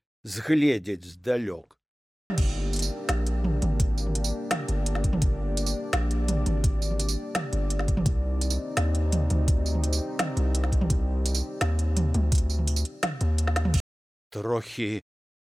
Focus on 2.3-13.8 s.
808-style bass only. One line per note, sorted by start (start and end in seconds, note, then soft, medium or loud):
2.38 2.90 G1 medium
3.09 3.61 A#1 loud
3.62 4.32 G#1 loud
4.69 5.20 G1 loud
5.22 5.74 G1 medium
5.93 6.45 A#1 loud
6.46 7.16 G#1 loud
7.53 8.04 G1 loud
8.06 8.58 C2 medium
8.77 9.29 D#2 loud
9.30 10.00 D2 loud
10.37 10.89 C2 loud
10.90 11.42 C2 medium
11.61 12.13 D#2 loud
12.14 12.84 D2 loud
13.21 13.73 D#2 loud
13.74 13.80 G1 medium